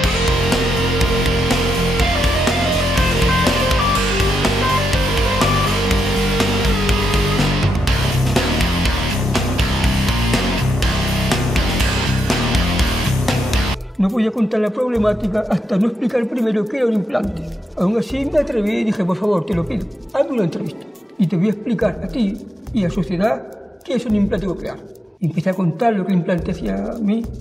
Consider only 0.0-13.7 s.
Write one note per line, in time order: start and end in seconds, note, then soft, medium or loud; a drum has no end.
0.03 0.24 F1 medium
0.03 1.25 F2 medium
0.03 1.25 C3 medium
0.03 1.26 F3 loud
0.03 2.07 A#4 medium
0.03 kick loud
0.03 crash loud
0.27 0.48 F1 medium
0.27 kick medium
0.27 open hi-hat medium
0.52 0.74 F1 loud
0.52 snare loud
0.52 open hi-hat medium
0.76 0.98 F1 medium
0.76 open hi-hat medium
1.00 1.22 F1 loud
1.00 kick loud
1.00 open hi-hat medium
1.25 1.46 F1 medium
1.25 1.51 C3 medium
1.25 1.50 F3 loud
1.25 kick loud
1.25 open hi-hat medium
1.30 1.51 F2 medium
1.51 1.71 F1 medium
1.51 1.98 F2 medium
1.51 1.99 C3 medium
1.51 snare loud
1.51 open hi-hat medium
1.55 2.01 F3 medium
1.75 1.97 F1 medium
1.75 open hi-hat medium
1.99 2.20 F1 loud
1.99 3.21 F2 loud
1.99 3.21 C3 medium
1.99 3.21 F3 medium
1.99 2.15 F5 loud
1.99 kick loud
1.99 open hi-hat medium
2.16 2.31 D5 medium
2.23 2.45 F1 medium
2.23 kick medium
2.23 open hi-hat medium
2.35 2.50 D#5 loud
2.47 2.69 F1 loud
2.47 2.66 F5 loud
2.47 snare loud
2.47 open hi-hat medium
2.66 2.81 D#5 loud
2.72 2.94 F1 medium
2.72 open hi-hat medium
2.81 2.97 D5 loud
2.95 3.18 F1 loud
2.95 3.12 C5 medium
2.95 kick loud
2.95 open hi-hat loud
3.12 3.29 A#4 medium
3.22 3.42 F1 medium
3.22 3.46 F2 medium
3.22 3.47 C3 medium
3.22 3.46 F3 medium
3.22 kick medium
3.22 open hi-hat medium
3.29 3.47 C5 loud
3.44 3.67 F1 medium
3.44 3.70 F2 medium
3.44 3.62 D5 medium
3.44 snare loud
3.44 open hi-hat loud
3.49 3.71 C3 medium
3.49 3.72 F3 medium
3.62 3.78 C5 loud
3.71 3.91 G1 medium
3.71 4.92 G2 medium
3.71 4.93 D3 loud
3.71 4.95 G3 loud
3.71 kick loud
3.71 open hi-hat medium
3.78 3.96 D5 loud
3.95 4.16 G1 medium
3.95 4.11 A#4 medium
3.95 crash loud
4.12 4.29 G4 medium
4.20 4.40 G1 medium
4.20 kick medium
4.20 open hi-hat medium
4.29 4.45 G#4 medium
4.43 4.66 G1 loud
4.43 4.61 A#4 medium
4.43 snare loud
4.43 open hi-hat medium
4.61 4.78 C5 loud
4.69 4.90 G1 medium
4.69 open hi-hat medium
4.78 4.93 D5 loud
4.92 5.13 G1 loud
4.92 5.16 G2 medium
4.92 5.16 D3 medium
4.92 5.16 G3 medium
4.92 5.09 C5 medium
4.92 kick loud
4.92 open hi-hat medium
5.09 5.25 A#4 medium
5.16 5.38 G1 medium
5.16 5.64 G2 medium
5.16 5.66 D3 medium
5.16 5.69 G3 medium
5.16 kick medium
5.16 open hi-hat medium
5.25 5.41 C5 medium
5.41 5.63 G1 medium
5.41 5.67 D5 medium
5.41 snare loud
5.41 open hi-hat medium
5.66 5.87 G1 medium
5.66 6.87 G2 loud
5.66 6.89 D3 loud
5.66 6.89 G3 medium
5.66 6.78 A#4 medium
5.66 open hi-hat medium
5.91 6.11 G1 medium
5.91 kick loud
5.91 open hi-hat medium
6.16 6.36 G1 medium
6.16 open hi-hat medium
6.39 6.60 G1 loud
6.39 snare loud
6.39 open hi-hat medium
6.65 6.85 G1 medium
6.65 kick medium
6.65 open hi-hat medium
6.78 7.35 G#4 medium
6.89 7.10 G1 loud
6.89 7.12 G2 medium
6.89 7.13 D3 medium
6.89 7.13 G3 medium
6.89 kick loud
6.89 open hi-hat medium
7.14 7.34 G1 medium
7.14 7.63 G2 medium
7.14 7.62 D3 medium
7.14 7.62 G3 medium
7.14 kick medium
7.14 open hi-hat medium
7.39 7.59 G1 medium
7.39 snare medium
7.63 7.83 G1 medium
7.63 mid tom loud
7.75 floor tom medium
7.87 8.10 C1 loud
7.87 8.11 C2 loud
7.87 kick loud
7.87 open hi-hat medium
8.12 8.35 C1 medium
8.12 8.32 C2 medium
8.12 open hi-hat medium
8.25 snare soft
8.36 8.60 D#1 loud
8.36 8.61 D#2 loud
8.36 snare loud
8.36 open hi-hat medium
8.61 8.84 F1 medium
8.61 8.84 F2 loud
8.61 kick loud
8.61 open hi-hat medium
8.85 9.09 D#1 loud
8.85 9.09 D#2 loud
8.85 kick loud
8.85 open hi-hat medium
9.10 9.34 C1 medium
9.10 9.30 C2 medium
9.10 open hi-hat medium
9.34 9.58 C1 medium
9.34 9.55 C2 medium
9.34 snare loud
9.34 open hi-hat medium
9.58 10.05 C1 medium
9.58 10.07 C2 loud
9.58 kick loud
9.58 open hi-hat medium
9.84 kick loud
9.84 open hi-hat medium
10.08 10.32 A#1 medium
10.08 10.32 A#2 loud
10.08 kick loud
10.08 open hi-hat medium
10.33 10.57 F#1 loud
10.33 10.57 F#2 loud
10.33 snare loud
10.33 open hi-hat medium
10.57 10.82 C1 medium
10.57 10.78 C2 medium
10.57 open hi-hat medium
10.82 11.29 C1 loud
10.82 11.32 C2 loud
10.82 kick loud
10.82 open hi-hat loud
11.07 open hi-hat medium
11.31 11.55 C1 medium
11.31 11.53 C2 medium
11.31 snare loud
11.31 open hi-hat medium
11.56 11.80 F1 medium
11.56 11.81 F2 loud
11.56 kick loud
11.56 open hi-hat medium
11.68 snare soft
11.80 12.04 C1 medium
11.80 12.06 C2 loud
11.80 kick loud
11.80 crash loud
12.06 12.29 C1 medium
12.06 12.27 C2 medium
12.06 open hi-hat medium
12.30 12.54 D#1 loud
12.30 12.56 D#2 loud
12.30 snare loud
12.30 open hi-hat medium
12.54 12.78 F1 loud
12.54 12.80 F2 loud
12.54 kick loud
12.54 open hi-hat medium
12.79 13.03 D#1 loud
12.79 13.05 D#2 medium
12.79 kick loud
12.79 open hi-hat medium
13.04 13.28 C1 medium
13.04 13.25 C2 medium
13.04 open hi-hat medium
13.28 13.53 C1 medium
13.28 13.50 C2 medium
13.28 snare loud
13.28 open hi-hat medium
13.53 13.74 C1 medium
13.53 13.74 C2 loud
13.53 kick loud
13.53 open hi-hat medium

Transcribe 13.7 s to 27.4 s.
No podía contar la problemática hasta no explicar primero qué era un implante. Aún así me atreví y dije, por favor, te lo pido, hazme una entrevista y te voy a explicar a ti y a la sociedad qué es un implante coclear. Empecé a contar lo que el implante hacía a mí